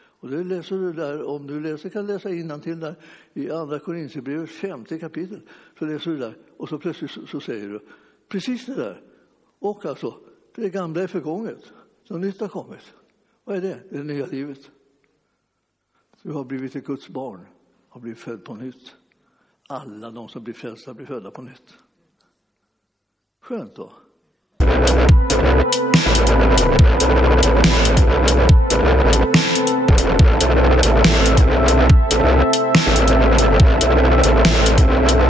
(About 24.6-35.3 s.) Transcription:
24.60 35.29 C4 medium
24.60 35.29 A4 medium
24.60 30.18 B4 medium
24.66 25.07 B1 medium
24.87 closed hi-hat medium
25.09 kick loud
25.30 25.40 A1 loud
25.30 closed hi-hat medium
25.42 25.61 C2 medium
25.73 closed hi-hat medium
25.94 snare loud
26.05 26.77 A1 loud
26.15 closed hi-hat medium
26.27 closed hi-hat soft
26.58 closed hi-hat medium
26.79 26.99 A1 loud
26.79 kick loud
27.00 27.41 B1 medium
27.00 closed hi-hat medium
27.43 27.62 A1 loud
27.43 closed hi-hat medium
27.64 28.05 A1 medium
27.64 snare loud
27.85 closed hi-hat medium
27.97 kick medium
27.97 closed hi-hat soft
28.07 28.48 B1 medium
28.28 closed hi-hat medium
28.49 kick loud
28.70 28.80 A1 loud
28.70 closed hi-hat medium
28.82 29.01 C2 medium
29.03 29.23 A1 medium
29.13 closed hi-hat medium
29.34 snare loud
29.55 closed hi-hat medium
29.67 closed hi-hat soft
29.88 30.18 E1 loud
29.88 kick medium
29.98 closed hi-hat medium
30.19 30.39 A1 loud
30.19 35.29 E5 medium
30.19 kick loud
30.41 30.82 B1 loud
30.41 closed hi-hat medium
30.83 31.03 A1 medium
30.83 closed hi-hat medium
31.04 31.45 A1 loud
31.04 snare loud
31.26 closed hi-hat medium
31.37 kick medium
31.37 closed hi-hat soft
31.47 31.88 B1 loud
31.68 closed hi-hat medium
31.90 kick loud
32.11 32.21 A1 loud
32.11 closed hi-hat medium
32.22 32.42 C2 loud
32.53 closed hi-hat medium
32.75 snare loud
32.86 33.37 A1 medium
32.96 closed hi-hat medium
33.08 closed hi-hat soft
33.37 33.58 G#1 medium
33.37 closed hi-hat medium
33.60 33.79 A1 loud
33.60 kick loud
33.81 34.22 B1 loud
33.81 closed hi-hat medium
34.24 34.43 A1 loud
34.24 closed hi-hat medium
34.45 34.86 A1 loud
34.45 snare loud
34.66 closed hi-hat medium
34.78 kick medium
34.78 closed hi-hat soft
34.87 35.28 B1 medium
35.09 closed hi-hat medium

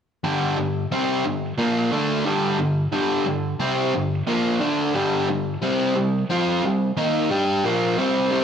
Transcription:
0.24 0.56 G2 medium
0.24 0.56 D3 loud
0.24 0.57 G3 loud
0.57 0.85 G2 medium
0.57 0.85 D3 medium
0.92 1.25 C3 medium
0.92 1.25 G3 medium
0.92 1.25 C4 loud
1.24 1.52 G2 medium
1.24 1.52 D3 medium
1.59 1.92 A#2 medium
1.59 1.92 F3 loud
1.59 1.92 A#3 loud
1.92 2.25 D3 medium
1.92 2.26 A3 medium
1.92 2.26 D4 loud
2.25 2.58 G2 medium
2.25 2.58 D3 loud
2.25 2.59 G3 loud
2.59 2.87 G2 medium
2.59 2.87 D3 medium
2.92 3.25 G2 loud
2.92 3.26 D3 loud
2.92 3.26 G3 loud
3.26 3.54 G2 medium
3.26 3.54 D3 medium
3.60 3.93 C3 loud
3.60 3.93 G3 loud
3.60 3.94 C4 medium
3.94 4.21 G2 medium
3.94 4.22 D3 medium
4.27 4.60 A#2 loud
4.27 4.61 F3 loud
4.27 4.61 A#3 loud
4.60 4.93 D3 medium
4.60 4.94 A3 loud
4.60 4.94 D4 loud
4.94 5.28 G2 medium
4.94 5.28 D3 loud
4.94 5.28 G3 loud
5.29 5.56 G2 medium
5.29 5.56 D3 medium
5.62 5.94 C3 loud
5.62 5.95 G3 loud
5.62 5.95 C4 loud
5.96 6.23 C3 medium
5.96 6.23 G3 medium
6.30 6.63 F3 medium
6.30 6.63 C4 loud
6.30 6.63 F4 loud
6.64 6.91 C3 medium
6.64 6.91 G3 medium
6.97 7.30 D#3 loud
6.97 7.30 A#3 medium
6.97 7.30 D#4 loud
7.31 7.63 G3 medium
7.31 7.64 D4 medium
7.31 7.64 G4 loud
7.64 7.97 A#2 medium
7.64 7.97 F3 medium
7.64 7.97 A#3 loud
7.98 8.30 C3 medium
7.98 8.31 G3 loud
7.98 8.31 C4 loud
8.31 8.43 C3 medium
8.31 8.43 G3 loud
8.31 8.43 C4 medium

